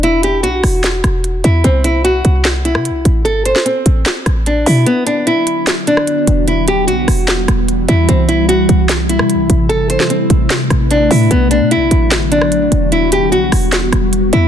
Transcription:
0.00 0.45 E1 loud
0.00 0.22 E4 medium
0.00 closed hi-hat medium
0.23 0.42 G4 medium
0.23 closed hi-hat medium
0.43 0.63 B1 loud
0.43 1.40 F#4 medium
0.43 closed hi-hat medium
0.64 1.02 E1 loud
0.64 cross-stick medium
0.64 open hi-hat medium
0.84 snare loud
0.84 clap loud
0.84 closed hi-hat medium
1.04 1.43 E1 loud
1.04 cross-stick medium
1.04 closed hi-hat medium
1.24 closed hi-hat medium
1.44 1.64 E2 loud
1.44 1.63 E4 medium
1.44 closed hi-hat medium
1.64 2.22 C2 loud
1.64 1.83 C4 medium
1.64 closed hi-hat medium
1.84 2.03 E4 medium
1.84 closed hi-hat medium
2.04 2.42 F#4 medium
2.04 closed hi-hat medium
2.25 2.77 C2 loud
2.25 closed hi-hat medium
2.45 snare loud
2.45 clap loud
2.45 closed hi-hat medium
2.65 3.22 E4 medium
2.65 closed hi-hat medium
2.75 2.92 C3 loud
2.75 cross-stick loud
2.85 closed hi-hat medium
2.90 3.05 C2 loud
3.05 3.27 A1 loud
3.05 closed hi-hat medium
3.25 3.54 G1 loud
3.25 3.44 A4 loud
3.25 closed hi-hat medium
3.46 3.64 C5 medium
3.46 closed hi-hat medium
3.56 snare medium
3.65 4.42 C4 medium
3.65 closed hi-hat medium
3.86 4.05 A1 loud
3.86 closed hi-hat medium
4.06 snare loud
4.06 clap loud
4.06 closed hi-hat medium
4.26 4.65 A1 loud
4.26 cross-stick medium
4.26 closed hi-hat medium
4.46 4.65 D4 medium
4.46 closed hi-hat medium
4.66 4.86 B2 loud
4.66 4.85 E4 medium
4.66 open hi-hat medium
4.86 6.46 D3 medium
4.86 6.46 F#3 medium
4.86 8.05 B3 medium
4.86 5.05 B3 medium
4.86 8.05 F#4 medium
4.86 closed hi-hat medium
5.07 5.25 D4 medium
5.07 closed hi-hat medium
5.27 5.65 E4 medium
5.27 closed hi-hat medium
5.47 closed hi-hat medium
5.67 snare loud
5.67 clap loud
5.67 closed hi-hat medium
5.87 6.44 D4 medium
5.87 closed hi-hat medium
5.97 cross-stick loud
6.07 closed hi-hat medium
6.27 6.89 E1 loud
6.27 closed hi-hat medium
6.48 9.67 E3 medium
6.48 9.67 G3 medium
6.48 6.66 E4 medium
6.48 closed hi-hat medium
6.68 6.87 G4 medium
6.68 closed hi-hat medium
6.87 7.07 B1 loud
6.87 7.84 F#4 medium
6.87 closed hi-hat medium
7.08 7.47 E1 loud
7.08 cross-stick medium
7.08 open hi-hat medium
7.28 snare loud
7.28 clap loud
7.28 closed hi-hat medium
7.48 7.87 E1 loud
7.48 cross-stick medium
7.48 closed hi-hat medium
7.68 closed hi-hat medium
7.89 8.08 E2 loud
7.89 8.07 E4 medium
7.89 closed hi-hat medium
8.09 8.67 C2 loud
8.09 11.28 C3 medium
8.09 8.27 C4 medium
8.09 11.28 E4 medium
8.09 closed hi-hat medium
8.29 8.47 E4 medium
8.29 closed hi-hat medium
8.49 8.87 F#4 loud
8.49 closed hi-hat medium
8.69 9.21 C2 loud
8.69 closed hi-hat medium
8.89 snare loud
8.89 clap loud
8.89 closed hi-hat medium
9.09 9.66 E4 medium
9.09 closed hi-hat medium
9.19 9.36 C3 loud
9.19 cross-stick loud
9.30 closed hi-hat medium
9.35 9.49 C2 loud
9.50 9.71 A1 loud
9.50 closed hi-hat medium
9.69 9.98 G1 loud
9.69 11.29 A3 medium
9.69 9.88 A4 loud
9.69 11.29 B4 medium
9.69 closed hi-hat medium
9.90 10.09 C5 medium
9.90 closed hi-hat medium
10.00 snare medium
10.10 10.86 C4 medium
10.10 closed hi-hat medium
10.30 10.49 A1 loud
10.30 closed hi-hat medium
10.50 snare loud
10.50 clap loud
10.50 closed hi-hat medium
10.70 11.09 A1 loud
10.70 cross-stick medium
10.70 closed hi-hat medium
10.91 11.10 D4 loud
10.91 closed hi-hat medium
11.11 11.30 A2 loud
11.11 11.30 E4 medium
11.11 open hi-hat medium
11.31 11.62 B1 loud
11.31 12.90 D3 medium
11.31 12.90 F#3 medium
11.31 12.90 B3 medium
11.31 11.50 B3 medium
11.31 14.48 F#4 medium
11.31 closed hi-hat medium
11.51 11.70 D4 medium
11.51 closed hi-hat medium
11.61 11.78 B2 loud
11.71 12.09 E4 medium
11.71 closed hi-hat medium
11.76 11.90 B1 loud
11.91 12.69 A1 loud
11.91 closed hi-hat medium
12.11 snare loud
12.11 clap loud
12.11 closed hi-hat medium
12.32 12.88 D4 medium
12.32 closed hi-hat medium
12.42 cross-stick medium
12.52 closed hi-hat medium
12.72 13.34 E1 loud
12.72 closed hi-hat medium
12.92 14.48 E3 medium
12.92 14.48 G3 medium
12.92 14.48 B3 medium
12.92 13.11 E4 medium
12.92 closed hi-hat medium
13.12 13.31 G4 medium
13.12 closed hi-hat medium
13.32 13.51 B1 loud
13.32 14.29 F#4 medium
13.32 closed hi-hat medium
13.52 13.91 E1 loud
13.52 cross-stick medium
13.52 open hi-hat medium
13.72 snare loud
13.72 clap loud
13.72 closed hi-hat medium
13.93 14.31 E1 loud
13.93 cross-stick medium
13.93 closed hi-hat medium
14.13 closed hi-hat medium
14.33 14.48 E2 loud
14.33 14.48 E4 medium
14.33 closed hi-hat medium

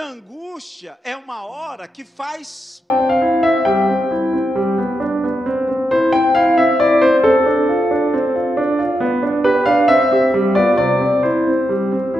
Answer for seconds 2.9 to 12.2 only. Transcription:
2.90 3.07 G5 medium
2.99 3.23 C4 soft
3.09 3.44 F5 medium
3.22 3.45 E4 soft
3.43 3.66 C4 soft
3.43 3.66 E5 medium
3.65 3.88 G3 soft
3.65 4.97 G5 medium
3.89 4.12 C4 soft
4.11 4.35 E4 soft
4.33 4.56 C4 soft
4.55 4.78 G3 soft
4.78 5.02 B3 soft
5.00 5.24 D4 soft
5.24 5.46 B3 soft
5.46 5.67 C4 soft
5.68 5.92 C4 soft
5.91 6.15 E4 soft
5.91 6.11 C5 medium
6.13 6.37 C4 soft
6.13 6.35 G5 medium
6.35 6.59 E4 soft
6.35 6.58 F5 medium
6.58 6.81 C4 soft
6.58 6.78 E5 medium
6.80 7.04 E4 soft
6.80 7.02 D5 medium
7.02 7.23 C4 soft
7.02 7.15 C5 medium
7.24 7.46 C4 soft
7.24 8.79 A4 medium
7.46 7.70 D4 soft
7.69 7.92 F4 soft
7.91 8.14 D4 soft
8.14 8.35 C4 soft
8.36 8.58 F4 soft
8.57 8.80 D4 soft
8.79 9.01 F4 soft
9.00 9.22 B3 medium
9.23 9.46 D4 soft
9.44 9.68 G4 soft
9.44 9.66 B4 medium
9.66 9.89 D4 soft
9.66 9.86 F5 medium
9.88 10.10 C4 medium
9.88 10.28 E5 medium
10.11 10.27 C4 soft
10.11 10.28 G4 soft
10.34 10.55 G3 medium
10.55 10.72 B3 soft
10.55 10.72 F4 soft
10.55 10.69 D5 medium
10.78 11.00 C3 soft
10.78 11.20 D5 medium
11.01 11.25 C4 soft
11.23 11.48 E4 soft
11.23 12.19 C5 soft
11.47 11.71 C4 soft
11.69 11.93 G3 soft
11.92 12.16 C4 soft
12.14 12.19 E4 soft

